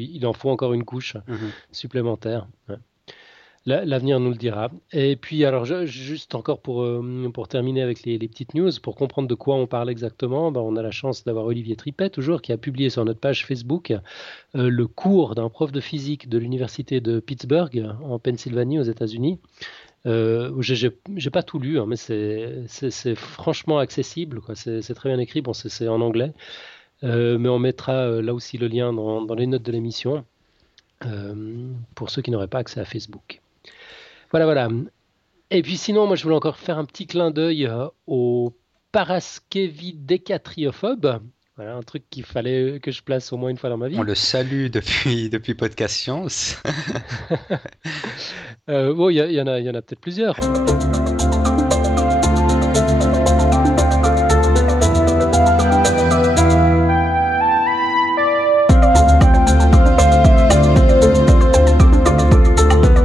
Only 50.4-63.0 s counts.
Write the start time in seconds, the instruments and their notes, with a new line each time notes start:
Already playing: string section C5
50.41 string section D3, felt piano C4, shaker
50.54 synth arpeggio sound D5, shaker
50.67 double bass section D2, string section A3, felt piano F4, synth arpeggio sound A4, soft synth lead E5, shaker
50.80 double bass section D2, shaker
50.93 felt piano C4, string section F4, synth arpeggio sound D5, shaker
51.06 synth arpeggio sound C5, shaker
51.19 double bass section D2, felt piano C4, soft synth lead F5, synth arpeggio sound G5, shaker
51.32 synth arpeggio sound A5, shaker
51.45 felt piano C4, soft synth lead G5, synth arpeggio sound D6, shaker
51.58 synth arpeggio sound D4, shaker
51.71 double bass section D2, felt piano C5, synth arpeggio sound D5, shaker
51.84 synth arpeggio sound D5, shaker
51.97 felt piano C4, soft synth lead F5, synth arpeggio sound D6, shaker
52.10 shaker
52.23 double bass section D2, felt piano F4, soft synth lead A5, shaker
52.36 shaker
52.49 felt piano C4, shaker
52.62 synth arpeggio sound D5, shaker
52.74 double bass section D2, felt piano A4, synth arpeggio sound A4, soft synth lead E5, shaker
52.87 double bass section D2, shaker
53.00 felt piano C4, synth arpeggio sound D5, shaker
53.13 synth arpeggio sound C5, shaker
53.26 double bass section D2, felt piano C5, soft synth lead F5, synth arpeggio sound G5, shaker
53.39 synth arpeggio sound A5, shaker
53.52 felt piano C4, soft synth lead G5, synth arpeggio sound D6, shaker
53.65 synth arpeggio sound D4, shaker
53.78 double bass section D2, felt piano F4, synth arpeggio sound D5, shaker
53.91 synth arpeggio sound D5, shaker
54.03 felt piano A4, soft synth lead F5, synth arpeggio sound D6, shaker
54.17 shaker
54.29 double bass section D2, felt piano A4, soft synth lead A5, shaker
54.43 shaker
54.55 felt piano B3, shaker
54.68 synth arpeggio sound D5, shaker
54.76 string section G3
54.81 double bass section E2, felt piano E4, synth arpeggio sound A4, soft synth lead E5, shaker
54.95 double bass section E2, shaker
55.05 felt piano B3, string section E4, synth arpeggio sound D5, shaker
55.20 synth arpeggio sound B4, shaker
55.32 double bass section E2, felt piano B3, soft synth lead F5, synth arpeggio sound G5, shaker
55.46 synth arpeggio sound A5, shaker
55.58 felt piano B3, soft synth lead G5, synth arpeggio sound D6, shaker
55.72 synth arpeggio sound D4, shaker
55.84 double bass section E2, string section B4, felt piano B4, synth arpeggio sound D5, shaker
55.98 synth arpeggio sound D5, shaker
56.10 felt piano B3, soft synth lead E5, synth arpeggio sound D6, shaker
56.24 shaker
56.36 double bass section E2, felt piano E4, soft synth lead F5, shaker
56.50 shaker
56.88 soft synth lead G5
57.41 soft synth lead A5
57.66 soft synth lead B5
58.17 soft synth lead D5
58.69 felt piano C4, soft synth lead F5, kick, shaker
58.82 synth arpeggio sound D5, shaker
58.87 string section C5
58.92 double bass section D2, string section A3, felt piano F4, synth arpeggio sound A4, shaker
59.08 double bass section D2, shaker
59.18 felt piano C4, string section F4, synth arpeggio sound D5, soft synth lead G5, kick, low woodblock, shaker
59.34 synth arpeggio sound C5, shaker
59.47 double bass section D2, felt piano C4, synth arpeggio sound G5, shaker
59.60 synth arpeggio sound A5, shaker
59.72 felt piano C4, soft synth lead F5, synth arpeggio sound D6, kick, shaker
59.86 synth arpeggio sound D4, shaker
59.98 double bass section D2, felt piano C5, synth arpeggio sound D5, shaker
60.12 synth arpeggio sound D5, shaker
60.23 felt piano C4, soft synth lead E5, synth arpeggio sound D6, kick, shaker
60.38 shaker
60.49 double bass section D2, felt piano F4, soft synth lead D5, low woodblock, shaker
60.63 shaker
60.75 felt piano C4, soft synth lead C5, kick, shaker
60.89 synth arpeggio sound D5, shaker
61.02 double bass section D2, felt piano A4, synth arpeggio sound A4, shaker
61.15 double bass section D2, shaker
61.28 felt piano C4, synth arpeggio sound D5, kick, shaker
61.41 synth arpeggio sound C5, shaker
61.54 double bass section D2, felt piano C5, synth arpeggio sound G5, shaker
61.67 synth arpeggio sound A5, shaker
61.80 felt piano C4, synth arpeggio sound D6, kick, shaker
61.92 synth arpeggio sound D4, shaker
62.06 double bass section D2, felt piano F4, synth arpeggio sound D5, shaker
62.18 synth arpeggio sound D5, shaker
62.31 felt piano A4, synth arpeggio sound D6, kick, shaker
62.45 shaker
62.57 double bass section D2, felt piano A4, shaker
62.70 low woodblock, shaker
62.83 felt piano B3, kick, shaker
62.96 string section G3 E4, synth arpeggio sound D5, shaker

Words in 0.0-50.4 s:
il en faut encore une couche mm-hmm. supplémentaire. L'avenir nous le dira. Et puis, alors, juste encore pour, euh, pour terminer avec les, petites news, pour comprendre de quoi on parle exactement, ben, on a la chance d'avoir Olivier Tripet, toujours, qui a publié sur notre page Facebook euh, le cours d'un prof de physique de l'université de Pittsburgh, en Pennsylvanie, aux États-Unis. Euh, J'ai pas tout lu, hein, mais c'est franchement accessible. C'est très bien écrit. Bon, c'est en anglais. Mais on mettra là aussi le lien dans les notes de l'émission pour ceux qui n'auraient pas accès à Facebook. Voilà, voilà. Et puis sinon, moi je voulais encore faire un petit clin d'œil euh, au paraskevidécatriophobes. Voilà, un truc qu'il fallait que je place au moins une fois dans ma vie. On le salue depuis, depuis Podcast Science. euh, bon, il y, en a, y en a peut-être plusieurs.